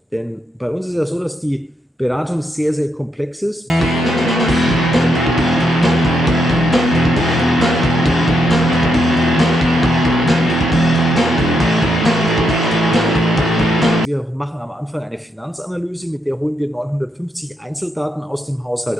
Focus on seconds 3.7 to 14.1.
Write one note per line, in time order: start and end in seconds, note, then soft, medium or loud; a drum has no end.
3.70 3.80 E4 loud
3.79 4.23 E1 medium
3.79 4.24 E2 medium
3.79 4.25 E3 loud
3.79 kick loud
3.79 open hi-hat medium
4.05 snare medium
4.16 snare medium
4.24 4.47 A1 medium
4.24 4.47 A2 medium
4.24 4.48 A3 medium
4.24 snare medium
4.39 snare medium
4.46 4.62 E1 medium
4.46 4.91 E2 medium
4.46 4.71 B2 loud
4.46 kick loud
4.46 crash loud
4.46 crash medium
4.50 4.68 E3 medium
4.68 4.85 B1 medium
4.68 4.96 E3 medium
4.68 kick medium
4.68 crash medium
4.73 4.93 B2 medium
4.92 5.08 E1 loud
4.92 5.17 E2 medium
4.92 5.14 B2 medium
4.92 snare loud
4.92 crash medium
4.96 5.12 E3 medium
5.13 5.30 E1 medium
5.13 5.37 B2 medium
5.13 5.40 E3 medium
5.13 crash medium
5.17 5.35 E2 medium
5.27 kick medium
5.36 5.52 E1 medium
5.36 5.81 E2 medium
5.36 5.61 B2 medium
5.36 kick loud
5.36 crash medium
5.40 5.58 E3 medium
5.58 5.74 E1 medium
5.58 5.85 E3 medium
5.58 crash medium
5.63 5.82 B2 medium
5.81 5.96 E1 loud
5.81 6.25 E2 medium
5.81 6.06 B2 loud
5.81 snare loud
5.81 crash medium
5.85 6.03 E3 loud
5.94 snare soft
6.03 6.19 E1 medium
6.03 6.27 B2 medium
6.03 6.29 E3 medium
6.03 kick medium
6.03 crash medium
6.25 6.41 E1 medium
6.25 6.69 E2 medium
6.25 6.51 B2 loud
6.25 kick loud
6.25 crash medium
6.29 6.47 E3 loud
6.47 6.64 B1 medium
6.47 6.73 E3 medium
6.47 kick medium
6.47 crash medium
6.52 6.70 B2 medium
6.69 6.84 E1 medium
6.69 6.96 E2 medium
6.69 6.93 B2 medium
6.69 snare loud
6.69 crash medium
6.74 6.91 E3 medium
6.91 7.07 E1 medium
6.91 7.15 B2 medium
6.91 7.17 E3 loud
6.91 crash medium
6.96 7.13 E2 medium
7.05 kick medium
7.13 7.31 E1 medium
7.13 7.58 E2 medium
7.13 7.40 B2 medium
7.13 kick loud
7.13 crash medium
7.18 7.36 E3 medium
7.29 snare soft
7.37 7.51 E1 medium
7.37 7.62 E3 medium
7.37 crash medium
7.41 7.60 B2 medium
7.58 7.73 E1 loud
7.58 8.03 E2 loud
7.58 7.83 B2 loud
7.58 snare loud
7.58 crash medium
7.62 7.80 E3 loud
7.73 snare soft
7.80 7.97 E1 medium
7.80 8.07 E3 medium
7.80 kick medium
7.80 crash medium
7.84 8.04 B2 medium
8.03 8.20 E1 medium
8.03 8.47 E2 medium
8.03 8.29 B2 loud
8.03 kick loud
8.03 crash loud
8.07 8.25 E3 loud
8.25 8.42 B1 loud
8.25 8.51 E3 medium
8.25 kick medium
8.25 crash medium
8.30 8.48 B2 medium
8.47 8.63 E1 loud
8.47 8.73 E2 medium
8.47 8.70 B2 medium
8.47 crash medium
8.51 8.69 E3 medium
8.51 snare loud
8.69 8.86 E1 loud
8.69 8.93 B2 medium
8.69 8.96 E3 loud
8.69 crash medium
8.73 8.91 E2 medium
8.83 kick medium
8.92 9.08 E1 loud
8.92 9.35 E2 medium
8.92 9.17 B2 medium
8.92 kick loud
8.92 crash medium
8.96 9.14 E3 medium
9.14 9.30 E1 medium
9.14 9.40 E3 medium
9.14 crash medium
9.18 9.37 B2 medium
9.36 9.52 E1 medium
9.36 9.79 E2 loud
9.36 9.61 B2 loud
9.36 snare loud
9.36 crash medium
9.40 9.57 E3 loud
9.51 snare soft
9.57 9.75 E1 medium
9.57 9.84 E3 medium
9.57 kick medium
9.57 crash medium
9.62 9.81 B2 medium
9.80 9.97 E1 medium
9.80 10.23 E2 medium
9.80 10.06 B2 medium
9.80 kick loud
9.80 crash medium
9.85 10.03 E3 loud
10.03 10.19 B1 medium
10.03 10.29 E3 medium
10.03 kick medium
10.03 crash medium
10.07 10.26 B2 medium
10.24 10.42 E1 medium
10.24 10.50 E2 medium
10.24 10.48 B2 medium
10.24 snare loud
10.24 crash medium
10.29 10.46 E3 medium
10.47 10.64 E1 medium
10.47 10.70 B2 medium
10.47 10.73 E3 loud
10.47 crash medium
10.51 10.68 E2 medium
10.61 kick medium
10.69 10.86 E1 medium
10.69 11.12 E2 medium
10.69 10.96 B2 medium
10.69 kick loud
10.69 crash medium
10.74 10.92 E3 medium
10.92 11.07 E1 medium
10.92 11.17 E3 medium
10.92 crash medium
10.97 11.14 B2 medium
11.13 11.29 E1 medium
11.13 11.57 E2 medium
11.13 11.39 B2 loud
11.13 crash medium
11.17 11.35 E3 medium
11.17 snare loud
11.36 11.52 E1 medium
11.36 11.59 E3 medium
11.36 kick medium
11.36 crash medium
11.40 11.57 B2 medium
11.57 11.75 A1 medium
11.57 12.02 A2 medium
11.57 11.85 E3 loud
11.57 kick loud
11.57 crash medium
11.62 11.80 A3 loud
11.80 11.96 E2 medium
11.80 12.07 A3 medium
11.80 kick medium
11.80 crash medium
11.85 12.04 E3 medium
12.02 12.19 A1 loud
12.02 12.27 A2 medium
12.02 12.26 E3 medium
12.02 snare loud
12.02 crash medium
12.07 12.24 A3 medium
12.24 12.41 A1 loud
12.24 12.47 E3 medium
12.24 12.50 A3 medium
12.24 crash medium
12.29 12.44 A2 medium
12.38 kick medium
12.46 12.63 A1 loud
12.46 12.89 A2 medium
12.46 12.71 E3 medium
12.46 kick loud
12.46 crash medium
12.50 12.68 A3 medium
12.61 snare soft
12.68 12.85 A1 medium
12.68 12.94 A3 medium
12.68 crash medium
12.72 12.91 E3 medium
12.90 13.07 A1 loud
12.90 13.34 A2 medium
12.90 13.16 E3 loud
12.90 snare loud
12.90 crash medium
12.95 13.12 A3 loud
13.06 snare soft
13.12 13.29 A1 medium
13.12 13.39 A3 medium
13.12 kick medium
13.12 crash medium
13.17 13.37 E3 medium
13.35 13.52 A1 medium
13.35 13.78 A2 medium
13.35 13.61 E3 medium
13.35 kick loud
13.35 crash medium
13.40 13.58 A3 loud
13.58 13.74 E2 medium
13.58 13.83 A3 medium
13.58 kick medium
13.58 crash medium
13.62 13.80 E3 medium
13.79 13.96 A1 loud
13.79 14.05 A2 medium
13.79 14.03 E3 medium
13.79 snare loud
13.79 crash medium
13.83 14.01 A3 medium
14.02 14.05 A3 medium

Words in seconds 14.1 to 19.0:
Wir machen am Anfang eine Finanzanalyse, mit der holen wir 950 Einzeldaten aus dem Haushalt